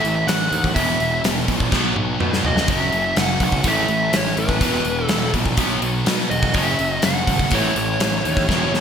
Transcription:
Already playing: E5
0.02 A1 A2 E3 A3, open hi-hat
0.16 E5
0.27 A1 A2 E3 A3 F#5, snare, open hi-hat
0.51 D#2 A2 E3 A3, open hi-hat
0.64 kick
0.74 E1 E2 B2 E3 E5, kick, open hi-hat
1.00 E1 E2 B2 E3, open hi-hat
1.23 E1 E2 B2 E3, snare, open hi-hat
1.47 A#1 E2 B2 E3, kick, open hi-hat
1.60 kick
1.71 B1 B2 F#3 B3, kick, snare
1.94 B1 B2 F#3 B3, mid tom
2.20 B2 F#3 B3, mid tom
2.33 snare
2.44 F1 B2 F#3 B3 D#5, floor tom
2.57 snare
2.68 F#1 F#2 C#3 F#3 E5, kick, open hi-hat
2.92 F#1 F#2 C#3 F#3, open hi-hat
3.15 F#1 F#2 C#3 F#3 F#5, snare, open hi-hat
3.40 B1 F#2 C#3 F#3 F#5, kick, open hi-hat
3.52 kick
3.63 A1 A2 E3 A3, kick, open hi-hat
3.68 E5
3.88 A1 A2 E3 A3, open hi-hat
4.12 A1 A2 E3 A3 C#5, snare, open hi-hat
4.37 A1 A2 E3 A3 B4, open hi-hat
4.49 kick
4.61 E1 E2 B2 E3, kick, open hi-hat
4.85 E1 E2 B2 E3, open hi-hat
5.04 A4
5.09 E1 E2 B2 E3, snare, open hi-hat
5.33 A#1 E2 B2 E3, kick, open hi-hat
5.46 kick
5.57 B1 B2 F#3 B3, kick, open hi-hat
5.82 B1 B2 F#3 B3, open hi-hat
6.06 B2 F#3 B3, snare, open hi-hat
6.30 E1 B2 F#3 B3 D#5, open hi-hat
6.43 kick
6.54 F#1 F#2 C#3 F#3 E5, kick, open hi-hat
6.79 F#1 F#2 C#3 F#3, open hi-hat
6.93 D#5
7.02 F#1 F#2 C#3 F#3 F#5, snare, open hi-hat
7.27 G#1 F#2 C#3 F#3, kick, open hi-hat
7.39 kick
7.51 A1 A2 E3 A3, kick, open hi-hat
7.55 C#5
7.75 A1 A2 E3 A3, open hi-hat
8.00 A1 A2 E3 A3, snare, open hi-hat
8.24 D#2 A2 E3 A3, open hi-hat
8.37 kick
8.49 E1 E2 B2 E3, kick, snare
8.72 E1 E2 B2 E3, snare

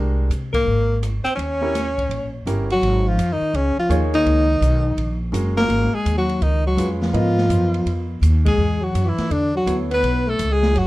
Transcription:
Already playing: C2 G#3 D4 G4 A#4
0.30 C3, hi-hat pedal, ride
0.53 A#3 A#4, kick, ride
0.65 G#1
1.03 cross-stick, hi-hat pedal, ride
1.24 C4 C5, muted upright bass stroke, ride
1.36 D#2 C#4 C#5, ride
1.61 C#4 E4 G4 A#4
1.75 snare, hi-hat pedal, ride
1.98 kick, ride
2.09 A#1, ride
2.46 G1 C#4 E4 G4 A#4, cross-stick, hi-hat pedal, ride
2.70 F#3 F#4, ride
2.81 G#1, ride
3.08 F3 F4
3.18 F2, hi-hat pedal, ride
3.32 D#3 D#4
3.41 muted upright bass stroke
3.53 C#2 C#3 C#4, ride
3.77 F3 F4, muted upright bass stroke
3.89 D#2 A#3 D#4 G#4 C#5, hi-hat pedal, ride
4.14 D#3 D#4, ride
4.25 C#2, ride
4.61 B1, hi-hat pedal, ride
4.97 A#1, ride
5.32 F#1 G#3 C#4 F#4 A#4, hi-hat pedal, ride
5.57 A#3 A#4, snare, ride
5.69 G#1, ride
5.93 G#3 G#4, muted upright bass stroke
6.05 D#2, hi-hat pedal, ride
6.17 F#3 F#4
6.29 ride
6.41 C#2 D#3 D#4, ride
6.66 F#3 F#4
6.77 F2 G#3 C#4 F4 B4, hi-hat pedal, ride
7.02 F3 F4, snare
7.13 G#2 B3 F4 A#4 D#5, ride
7.38 snare
7.49 F#2, hi-hat pedal, ride
7.74 ride
7.86 F2, ride
8.21 D#2, hi-hat pedal, ride
8.45 G#3 G#4, kick, ride
8.58 E2
8.82 F#3 F#4
8.95 F#2, hi-hat pedal, ride
9.05 E3
9.09 E4
9.18 muted upright bass stroke, snare, ride
9.30 E2 D3 D4, ride
9.55 F#3 F#4
9.66 D2 B3 E4 A4 C#5, hi-hat pedal, ride
9.91 B3 B4, ride
10.03 B1, ride
10.27 A3 A4
10.39 C#2, hi-hat pedal, ride
10.51 G#3 G#4
10.63 snare
10.75 F#1 F#3 F#4, ride

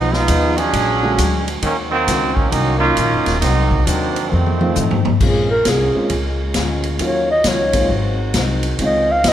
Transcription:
Already playing: B1 F3 G#3 B3 D#4 G#4
0.12 G#3 B3 D#4 F4, snare
0.28 D#2 F3 B3 D#4 G#4, kick, hi-hat pedal, ride
0.56 F#3 C#4 D4 G#4, ride
0.72 A#1 A#2 F#3 G#3 D4, kick, ride
1.03 D3 G#3 A#3 C#4 F#4
1.17 D2 A#2 F#3 G#3 D4, kick, hi-hat pedal, ride
1.48 ride
1.62 D#2 D#3 F#3 A#3 C#4 F#4, kick, ride
1.89 D#3 F#3 A#3 C4
2.07 C#2 D#3 A#3 C#4 F#4, kick, snare, hi-hat pedal, ride
2.34 D#3 F#3 A#3 C#4, kick
2.49 C2 D#3 F#3 A#3 C#4 D#4, kick, ride
2.54 C#4 F#4
2.78 D#3 F#3 A#3 C#4 D#4 F4
2.83 A#3 C#4 F4
2.97 A#1 D#3 A#3 C#4 F#4, kick, hi-hat pedal, ride
3.12 F#1
3.26 D#1, snare, ride
3.39 C2 C3 F#3 A#3 C4 D#4, kick, snare, ride
3.44 F#3 A#3 D#4
3.71 kick
3.83 D#2 C3 F#3 A#3 C4 D4, kick, hi-hat pedal, ride
3.88 A#3 D#4
4.16 ride
4.29 F2 D#3 F3 A3 C4, high tom
4.33 F2 C4
4.46 high tom
4.61 F3 A3 C4 D#4 F4, high tom
4.75 F2 A2 D#3 A3 C4, floor tom, hi-hat pedal
4.91 F2, floor tom
5.05 D#2, floor tom
5.20 A#1 A#2 C#3 G#3 A#3 C4 C#4 F4, kick, crash
5.25 G#4
5.51 A#4
5.65 C2 A#2 G#3 C#4 F4, kick, snare, hi-hat pedal, ride
5.69 G#4
5.95 G#3 A#3 C4 C#4 F4, muted upright bass stroke
6.10 C#2 A#2 G#3 C#4 F4, kick, ride
6.54 D2 A#2 G#3 C#4 F4, kick, snare, hi-hat pedal, ride
6.83 ride
6.99 D#2 D#3 F#3 A#3 C#4 D#4 F4, kick, ride
7.05 C#5
7.31 D#5
7.44 C#2 D#3 F#3 C#4 F4, kick, snare, hi-hat pedal, ride
7.48 C#5
7.73 G#3 A#3 C4 D#4 F4, kick, ride
7.88 G#1 G#2 F#3 G#3 C4 D#4 F#4, kick
8.34 C2 G#2 F#3 C4 D#4, kick, snare, hi-hat pedal, ride
8.63 ride
8.79 C#2 C#3 D#3 F3 G#3 C4 C#4 D#4 F4, kick, ride
8.85 D#5
9.12 F5
9.24 D#2 C#3 F3 C4 D#4, kick, snare, hi-hat pedal, ride
9.29 D#5

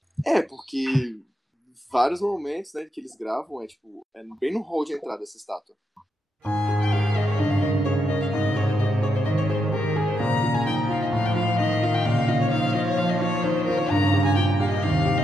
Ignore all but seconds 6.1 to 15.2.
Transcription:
6.44 G#2 D#3 G#5
6.69 G#4
6.82 G5
6.92 G4 F5
7.16 G#4 D#5
7.28 C#5
7.39 G2 C#3 D#5
7.50 F5
7.62 A#4 D#5
7.85 G#4 C#5
8.08 A#4 D#5
8.22 F5
8.33 G#2 C3 D#5
8.56 G#4 C#5
8.68 C5
8.79 C3 G4 D#5
9.03 G#4 C#5
9.15 C5
9.25 D#3 D#5
9.38 C#5
9.49 G#4 C5
9.72 D#3 G4 A#4
9.96 G#4
10.07 C5
10.19 A#2 C#3 A#5
10.43 F4
10.54 G#5
10.66 F3 D#4 G5
10.89 F4 F5
11.02 D#5
11.12 A2 F5
11.25 G5
11.36 F4 F5
11.59 D#3 D#4 D#5
11.83 F4 F5
11.94 G5
12.05 A#2 C#3 F5
12.28 F4 D#5
12.41 C#5
12.51 F3 D#4 F5
12.74 F4 D#5
12.87 C#5
12.98 F3 F5
13.10 D#5
13.20 F4 C#5
13.43 D#3 D#4 C5
13.66 F4 A#4
13.78 C#5
13.90 G2 C#3 A#5
14.14 G4
14.25 G#5
14.36 A#2 F4 G5
14.60 G4 F5
14.71 D#5
14.82 D#2 C3 F5
15.06 G4
15.18 D#5

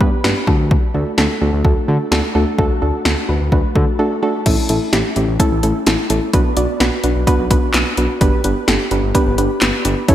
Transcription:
0.01 G2 B3 D4 G4 B4, kick
0.24 G1 B3 D4 G4 B4, snare
0.47 D2 A3 D4 F#4 A4, kick
0.71 kick
0.94 D2 A3 D4 F#4 A4
1.18 D2 A3 D4 F#4 A4, snare
1.41 D2 A3 D4 F#4 A4
1.53 D2
1.65 D2 A3 D4 F#4 A4, kick
1.88 D3 A3 D4 F#4 A4
2.12 D2 A3 D4 F#4 A4, snare
2.35 D2 A3 D4 F#4 A4
2.58 D2 A3 D4 F#4 A4, kick
2.82 D2 A3 D4 F#4 A4
3.05 D2 A3 D4 F#4 A4, snare
3.29 D2 A3 D4 F#4 B4
3.41 D2
3.52 D2 A3 D4 F#4 B4, kick
3.75 D3 A3 D4 F#4 A4, kick
3.99 A3 D4 F#4 A4
4.23 A3 D4 F#4 A4
4.46 A1 A3 C#4 E4 A4, kick, closed hi-hat, crash
4.69 A1 A3 C#4 E4 A4, closed hi-hat
4.93 A1 A3 C#4 E4 G4, snare, closed hi-hat
5.16 A1 A3 C#4 E4 G4, closed hi-hat
5.28 A1
5.40 A3 C#4 E4 A4, kick, closed hi-hat
5.51 A1
5.63 A1 A3 C#4 E4 A4, closed hi-hat
5.86 A1 A3 C#4 E4 A4, snare, closed hi-hat
6.10 A1 A3 C#4 E4 A4, closed hi-hat
6.33 B1 B3 D4 F#4 B4, kick, closed hi-hat
6.57 B1 B3 D4 F#4 D5, closed hi-hat
6.80 B1 B3 D4 F#4 B4, snare, closed hi-hat
7.04 B1 B3 D4 F#4 B4, closed hi-hat
7.16 B1
7.27 B3 D4 F#4 B4, kick, closed hi-hat
7.39 B1
7.51 B1 B3 D4 F#4 B4, kick, closed hi-hat
7.74 B1 B3 D4 F#4 B4, snare, clap, closed hi-hat
7.97 B1 B3 D4 F#4 B4, closed hi-hat
8.21 G1 B3 D4 G4 B4, kick, closed hi-hat
8.44 G1 B3 D4 G4 B4, closed hi-hat
8.68 G1 B3 D4 G4 A4, snare, closed hi-hat
8.91 G1 B3 D4 G4 B4, closed hi-hat
9.03 G1
9.15 B3 D4 G4 B4, kick, closed hi-hat
9.26 G1
9.38 G1 B3 D4 G4 B4, closed hi-hat
9.62 G1 B3 D4 G4 B4, snare, clap, closed hi-hat
9.85 G1 B3 D4 G4 B4, closed hi-hat
10.08 A1 C#4 E4 A4 C#5, kick, closed hi-hat

